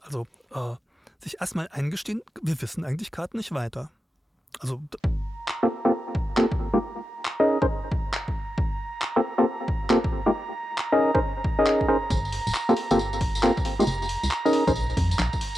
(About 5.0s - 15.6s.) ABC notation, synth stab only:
X:1
M:4/4
L:1/16
Q:"Swing 16ths" 1/4=136
K:Gphr
V:1 name="Synth stab"
z4 z [B,CFG=A] z [B,CFGA] z4 [B,CFGA] z2 [_A,B,EFG] | z4 z [^CEABe]2 [_DEAB=c] z8 | z4 z [B,CFG=A] z [B,CFGA] z4 [B,CFGA] z2 [_A,B,EFG] | z4 z [^CEABe]2 [_DEAB=c] z3 [DEABe]3 [DEABc] z |
z4 z [B,CFG=A] z [B,CFGA] z4 [B,CFGA] z2 [_A,B,EFG] | z4 z [^CEABe]2 [_DEAB=c] z8 |]